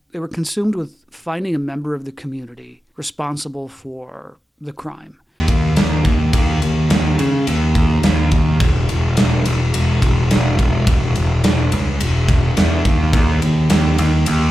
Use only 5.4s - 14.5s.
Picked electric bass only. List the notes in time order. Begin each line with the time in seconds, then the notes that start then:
5.48 D#2
5.77 D#2
6.05 D#2
6.34 D#2
6.62 D#2
6.90 D#2
7.19 C#3
7.48 D#2
8.04 D#2
8.32 D#2
8.60 E1
8.90 E1
9.19 E1
9.47 E1
9.74 E1
10.03 E1
10.32 E1
10.59 E1
10.87 E1
11.16 E1
11.44 E1
11.73 C#2
12.01 E1
12.58 E2
12.85 D#2
13.13 D#2
13.42 D#2
13.71 D#2
13.99 D#2
14.27 D#2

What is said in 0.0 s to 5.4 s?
they were consumed with finding a member of the community responsible for the crime.